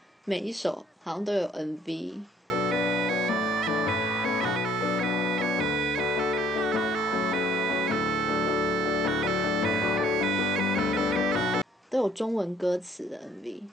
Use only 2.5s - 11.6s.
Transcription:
2.50 3.25 B1 medium
2.50 3.25 B2 medium
2.50 2.69 F#3 medium
2.50 2.70 B3 soft
2.50 2.70 D4 medium
2.50 2.71 A4 medium
2.71 3.08 F#3 medium
2.71 3.08 B3 medium
2.71 3.08 D4 medium
2.71 3.09 B4 loud
3.09 3.28 F#3 medium
3.09 3.28 B3 soft
3.09 3.28 D4 medium
3.09 3.29 C#5 loud
3.29 3.83 A1 medium
3.29 3.85 A2 medium
3.29 3.63 D5 loud
3.63 3.86 E3 soft
3.63 3.67 E5 loud
3.67 3.86 A3 soft
3.67 3.86 D4 medium
3.67 3.88 D5 loud
3.86 4.40 A1 medium
3.86 4.42 A2 medium
3.86 4.25 B4 medium
4.24 4.43 A3 soft
4.24 4.43 B3 soft
4.24 4.43 C#4 medium
4.24 4.41 C#5 medium
4.41 5.55 B1 medium
4.41 5.55 B2 medium
4.41 4.45 E5 loud
4.45 4.56 F#4 loud
4.56 4.65 B4 medium
4.65 4.99 A4 loud
4.81 4.99 F#3 medium
4.81 5.00 B3 medium
4.81 4.99 D4 medium
4.99 5.38 F#3 medium
4.99 5.38 B3 soft
4.99 5.38 D4 medium
4.99 5.38 B4 medium
4.99 5.03 C#5 medium
5.38 5.58 F#3 medium
5.38 5.58 B3 soft
5.38 5.59 D4 medium
5.38 5.60 C#5 loud
5.38 5.42 E5 loud
5.58 6.70 D2 medium
5.58 6.71 D3 medium
5.58 5.95 B4 loud
5.95 6.14 A3 medium
5.95 6.15 D4 medium
5.95 6.15 F#4 medium
5.95 5.99 C#5 loud
5.99 6.19 B4 loud
6.16 6.53 A3 medium
6.16 6.53 D4 medium
6.16 6.54 F#4 medium
6.16 6.33 A4 medium
6.33 6.38 B4 medium
6.38 6.58 G4 medium
6.54 6.73 A3 medium
6.54 6.74 D4 soft
6.54 6.74 F#4 medium
6.54 6.72 F#4 medium
6.72 7.85 A1 medium
6.72 7.86 A2 medium
6.72 6.77 A4 loud
6.77 6.95 F#4 loud
6.95 7.33 A4 medium
7.12 7.30 F#3 medium
7.12 7.30 A3 soft
7.12 7.31 C#4 medium
7.32 7.68 F#3 medium
7.32 7.68 A3 medium
7.32 7.69 C#4 medium
7.32 7.87 B4 loud
7.70 7.89 F#3 medium
7.70 7.89 A3 soft
7.70 7.89 C#4 medium
7.87 9.01 D1 medium
7.87 9.01 D2 medium
7.87 7.91 C#5 medium
7.91 9.08 A4 medium
8.28 8.45 F#3 soft
8.28 8.46 A3 soft
8.28 8.46 D4 medium
8.46 8.84 F#3 medium
8.46 8.84 A3 medium
8.46 8.84 D4 medium
8.85 9.04 F#3 soft
8.85 9.04 A3 soft
8.85 9.04 D4 medium
9.04 10.16 D1 medium
9.04 9.42 D2 medium
9.04 9.23 F#4 loud
9.23 9.42 F#3 medium
9.23 9.42 A3 soft
9.23 9.43 D4 medium
9.23 9.27 B4 loud
9.27 9.65 A4 loud
9.43 9.74 F#3 medium
9.43 9.74 A3 medium
9.43 9.74 D4 medium
9.62 10.00 A1 medium
9.62 9.97 B4 loud
9.81 9.99 F#3 medium
9.81 9.99 A3 soft
9.81 9.99 D4 medium
9.97 10.16 F#3 soft
9.97 10.16 A3 medium
9.97 10.16 D4 medium
9.97 10.04 D5 medium
10.04 10.23 C#5 loud
10.20 11.31 G1 medium
10.20 10.57 G2 medium
10.20 10.56 B4 loud
10.39 10.57 G3 medium
10.39 10.57 B3 soft
10.39 10.57 D4 medium
10.56 10.89 G3 medium
10.56 10.89 B3 soft
10.56 10.89 D4 medium
10.56 10.75 B4 loud
10.56 10.59 C#5 loud
10.75 11.14 D2 medium
10.75 10.93 A4 loud
10.75 10.78 C#5 loud
10.93 11.15 G3 medium
10.93 11.15 B3 soft
10.93 11.15 D4 medium
10.93 11.12 A4 loud
10.93 10.97 B4 loud
11.12 11.32 G4 medium
11.12 11.16 B4 medium
11.16 11.31 G3 medium
11.16 11.31 B3 medium
11.16 11.32 D4 medium
11.32 11.62 B1 medium
11.32 11.62 B2 medium
11.32 11.54 F#4 loud
11.32 11.36 A4 loud
11.53 11.62 F#3 medium
11.53 11.62 B3 soft
11.53 11.62 D4 medium
11.53 11.62 A4 loud

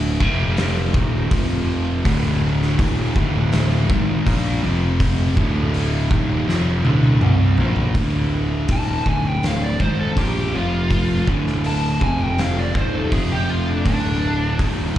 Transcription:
0.00 0.16 D1 medium
0.00 0.21 D2 medium
0.00 0.21 A2 loud
0.00 0.21 D3 loud
0.20 0.90 F1 loud
0.20 0.93 F2 loud
0.20 0.93 C3 loud
0.20 0.94 F3 loud
0.20 kick loud
0.57 snare loud
0.57 open hi-hat medium
0.94 1.28 D#1 loud
0.94 1.30 D#2 medium
0.94 1.30 A#2 loud
0.94 1.30 D#3 loud
0.94 kick loud
1.31 2.01 F1 loud
1.31 2.04 F2 loud
1.31 2.04 C3 loud
1.31 2.04 F3 loud
1.31 kick loud
1.31 open hi-hat medium
2.04 2.75 D1 loud
2.04 2.77 D2 loud
2.04 2.77 A2 loud
2.04 2.78 D3 loud
2.04 kick loud
2.04 open hi-hat medium
2.62 snare soft
2.78 3.13 D#1 medium
2.78 3.14 D#2 medium
2.78 3.15 A#2 loud
2.78 3.15 D#3 loud
2.78 kick loud
2.78 open hi-hat medium
3.15 3.85 D1 loud
3.15 3.88 D2 loud
3.15 3.88 A2 loud
3.15 3.88 D3 loud
3.15 kick loud
3.52 snare loud
3.52 open hi-hat medium
3.89 4.24 G#1 loud
3.89 4.25 G#2 medium
3.89 4.25 D#3 loud
3.89 4.26 G#3 loud
3.89 kick loud
4.26 4.61 A#1 loud
4.26 4.62 A#2 loud
4.26 4.62 F3 loud
4.26 4.62 A#3 loud
4.26 kick loud
4.26 open hi-hat medium
4.63 5.34 F1 loud
4.63 5.36 F2 loud
4.63 5.36 C3 medium
4.63 5.36 F3 loud
5.00 kick loud
5.00 open hi-hat medium
5.37 6.07 D1 medium
5.37 6.10 D2 medium
5.37 6.10 A2 loud
5.37 6.10 D3 loud
5.37 kick loud
5.74 open hi-hat medium
6.10 6.45 D#1 loud
6.10 6.46 D#2 medium
6.10 6.47 A#2 loud
6.10 6.47 D#3 loud
6.10 kick loud
6.47 6.82 F1 loud
6.47 6.83 F2 loud
6.47 6.83 C3 loud
6.47 6.83 F3 loud
6.47 snare medium
6.84 7.19 D1 loud
6.84 7.20 D2 medium
6.84 7.20 A2 loud
6.84 7.21 D3 loud
6.84 high tom medium
7.03 high tom medium
7.21 7.56 C2 medium
7.21 7.57 C3 loud
7.21 7.57 G3 loud
7.21 7.57 C4 loud
7.21 mid tom loud
7.58 7.93 A#1 loud
7.58 7.94 A#2 medium
7.58 7.94 F3 loud
7.58 7.95 A#3 loud
7.58 floor tom medium
7.76 floor tom medium
7.94 8.65 D1 loud
7.94 8.68 D2 loud
7.94 8.68 A2 medium
7.94 8.68 D3 loud
7.94 kick loud
7.94 open hi-hat medium
8.68 9.03 D#1 medium
8.68 9.05 D#2 loud
8.68 9.05 A#2 loud
8.68 9.05 D#3 loud
8.68 kick loud
8.68 open hi-hat medium
8.72 9.06 A5 medium
9.05 9.76 D1 loud
9.05 9.78 D2 medium
9.05 9.79 A2 loud
9.05 9.79 D3 medium
9.05 9.27 G#5 medium
9.05 kick loud
9.27 9.46 G5 medium
9.43 9.63 F5 medium
9.43 snare loud
9.43 open hi-hat medium
9.63 9.80 D5 medium
9.79 10.14 G#1 loud
9.79 10.15 G#2 medium
9.79 10.15 D#3 medium
9.79 10.16 G#3 loud
9.79 9.98 C5 medium
9.79 kick loud
10.01 10.17 A4 medium
10.16 10.51 A#1 medium
10.16 10.52 A#2 loud
10.16 10.53 F3 loud
10.16 10.53 A#3 loud
10.16 10.53 G4 medium
10.16 kick loud
10.16 open hi-hat medium
10.52 11.23 F1 loud
10.52 11.26 F2 medium
10.52 11.27 C3 medium
10.52 11.27 F3 loud
10.52 11.26 F4 medium
10.91 kick loud
10.91 open hi-hat medium
11.27 11.97 D1 medium
11.27 12.00 D2 medium
11.27 12.00 A2 loud
11.27 12.00 D3 medium
11.27 kick loud
11.47 snare soft
11.64 12.01 A5 medium
11.64 open hi-hat medium
12.01 12.71 F1 loud
12.01 12.74 F2 loud
12.01 12.74 C3 loud
12.01 12.74 F3 loud
12.01 12.22 G#5 loud
12.01 kick loud
12.22 12.39 G5 medium
12.38 12.57 F5 medium
12.38 snare loud
12.38 open hi-hat medium
12.60 12.76 D5 medium
12.75 13.09 D#1 loud
12.75 13.11 D#2 loud
12.75 13.11 A#2 medium
12.75 13.11 D#3 loud
12.75 12.95 C5 medium
12.75 kick loud
12.95 13.13 A4 medium
13.12 13.82 F1 loud
13.12 13.85 F2 loud
13.12 13.85 C3 loud
13.12 13.85 F3 loud
13.12 13.30 G#4 medium
13.12 kick loud
13.12 open hi-hat medium
13.32 13.50 G4 medium
13.50 13.69 F4 medium
13.69 13.86 D4 loud
13.85 14.56 D1 medium
13.85 14.58 D2 loud
13.85 14.59 A2 loud
13.85 14.59 D3 loud
13.85 14.58 D4 loud
13.85 kick medium
13.85 open hi-hat medium
14.59 14.94 D#1 medium
14.59 14.95 D#2 loud
14.59 14.96 A#2 loud
14.59 14.96 D#3 loud
14.59 kick loud
14.59 open hi-hat medium

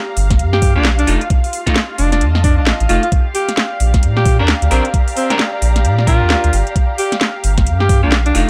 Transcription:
0.00 1.91 G4 medium
0.00 1.91 F5 medium
0.00 8.50 F5 medium
0.00 1.08 A#5 medium
0.17 0.41 G1 loud
0.17 open hi-hat loud
0.30 kick loud
0.30 snare medium
0.30 closed hi-hat medium
0.39 0.77 G2 loud
0.39 closed hi-hat medium
0.53 0.73 G4 medium
0.53 snare medium
0.62 kick loud
0.62 open hi-hat loud
0.76 1.00 A#1 loud
0.76 0.84 A#3 medium
0.76 0.88 D4 medium
0.76 0.84 F4 medium
0.76 0.84 G4 loud
0.85 snare loud
0.99 1.05 C2 loud
0.99 1.13 D4 loud
0.99 closed hi-hat soft
1.07 1.17 F1 loud
1.07 1.20 A3 medium
1.07 1.20 D#4 medium
1.07 1.20 F4 loud
1.07 3.83 F4 medium
1.07 open hi-hat loud
1.21 closed hi-hat soft
1.30 kick loud
1.30 closed hi-hat medium
1.44 open hi-hat medium
1.53 open hi-hat loud
1.67 1.75 A3 medium
1.67 1.75 D#4 medium
1.67 1.75 F4 loud
1.67 kick medium
1.67 snare medium
1.67 closed hi-hat medium
1.76 snare loud
1.84 3.12 D#5 medium
1.98 2.23 F1 loud
1.98 2.09 D4 medium
1.98 3.12 A5 medium
1.98 open hi-hat loud
2.12 2.24 D4 medium
2.12 snare medium
2.12 closed hi-hat medium
2.21 2.59 F2 loud
2.21 closed hi-hat medium
2.35 snare medium
2.44 2.53 D4 medium
2.44 kick loud
2.44 open hi-hat loud
2.58 2.72 A1 loud
2.58 2.63 D4 medium
2.67 snare loud
2.80 2.87 A1 loud
2.80 closed hi-hat soft
2.89 2.99 F1 loud
2.89 3.02 A3 medium
2.89 3.02 D#4 medium
2.89 3.02 F4 medium
2.89 2.98 F4 medium
2.89 open hi-hat loud
3.03 3.09 F4 medium
3.03 closed hi-hat soft
3.12 8.50 G4 medium
3.12 kick loud
3.12 closed hi-hat medium
3.35 3.51 G4 medium
3.35 open hi-hat loud
3.49 snare medium
3.49 closed hi-hat medium
3.54 7.27 D5 medium
3.54 snare loud
3.80 4.04 A#1 loud
3.80 open hi-hat loud
3.94 8.35 A#5 medium
3.94 kick loud
3.94 snare medium
3.94 closed hi-hat medium
4.03 4.41 A#2 loud
4.03 closed hi-hat medium
4.17 4.37 G4 medium
4.17 snare medium
4.25 kick loud
4.25 open hi-hat loud
4.39 4.54 D2 loud
4.39 4.52 D4 medium
4.39 4.48 D4 medium
4.39 4.48 G4 medium
4.39 4.48 A#4 medium
4.48 snare loud
4.62 4.68 D2 loud
4.62 closed hi-hat medium
4.71 4.81 A#1 loud
4.71 4.87 C4 medium
4.71 4.84 D4 medium
4.71 4.84 G4 medium
4.71 4.84 A#4 loud
4.71 open hi-hat loud
4.85 closed hi-hat soft
4.94 kick loud
4.94 closed hi-hat medium
5.08 open hi-hat medium
5.17 5.32 C4 medium
5.17 open hi-hat loud
5.30 5.39 D4 medium
5.30 5.39 G4 medium
5.30 5.39 A#4 loud
5.30 snare medium
5.30 closed hi-hat medium
5.39 snare loud
5.62 5.86 A#1 loud
5.62 open hi-hat loud
5.76 snare medium
5.76 closed hi-hat medium
5.84 6.23 A#2 loud
5.84 closed hi-hat medium
5.98 snare medium
6.07 6.52 D4 medium
6.07 6.58 F4 medium
6.07 6.52 G4 medium
6.07 6.52 A#4 medium
6.07 kick loud
6.07 open hi-hat loud
6.21 6.36 D2 loud
6.30 snare loud
6.44 6.50 D2 loud
6.44 closed hi-hat medium
6.53 6.63 G1 loud
6.53 open hi-hat loud
6.67 closed hi-hat soft
6.76 kick loud
6.76 closed hi-hat medium
6.98 7.14 G4 medium
6.98 open hi-hat loud
7.12 snare medium
7.12 closed hi-hat medium
7.21 snare loud
7.26 8.50 F5 medium
7.44 7.68 G1 loud
7.44 open hi-hat loud
7.58 kick loud
7.58 snare medium
7.58 closed hi-hat medium
7.66 8.05 G2 loud
7.66 closed hi-hat medium
7.80 8.00 G4 loud
7.80 snare medium
7.89 kick loud
7.89 open hi-hat loud
8.03 8.27 A#1 loud
8.03 8.11 A#3 medium
8.03 8.15 D4 medium
8.03 8.11 F4 medium
8.03 8.11 G4 medium
8.12 snare loud
8.26 8.32 C2 loud
8.26 8.40 D4 loud
8.26 closed hi-hat medium
8.35 8.44 F1 loud
8.35 8.47 A3 medium
8.35 8.47 D#4 medium
8.35 8.47 F4 loud
8.35 8.50 F4 medium
8.35 open hi-hat loud

